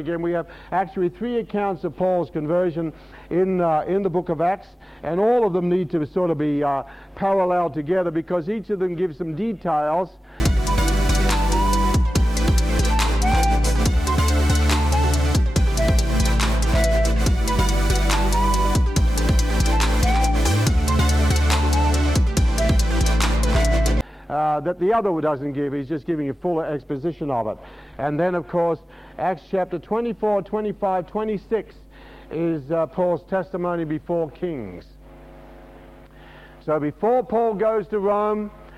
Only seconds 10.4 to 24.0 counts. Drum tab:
RD |--------------------------------|--------------------------------|--------------------------------|--------------------------------|
HH |x---x---x---xx--x---x---x---x---|x---x---x---xx--x---x---x---o---|x---x---x---xx--x---x---x---x---|x---x---x---xx--x---x---x---x---|
CP |----------------x---------------|----------------x-----x---------|----------------x---------------|----------------x-----x---------|
BD |o---------------------------o---|o-----o-------------------------|o---------------------------o---|o-----o-------------------------|

RD |--------------------------------|--------------------------------|x-------------------------------|x-------------------------------|
HH |x---x---x---xx--x---x---x---x---|x---x---x---xx--x---x---x---o---|x---x---x---xx--x---x---x---x---|x---x---x---xx--x---x---x---x---|
CP |----------------x---------------|----------------x-----x---------|----------------x---------------|----------------x-----x---------|
BD |o---------------------------o---|o-----o-------------------------|o---------------------------o---|o-----o-------------------------|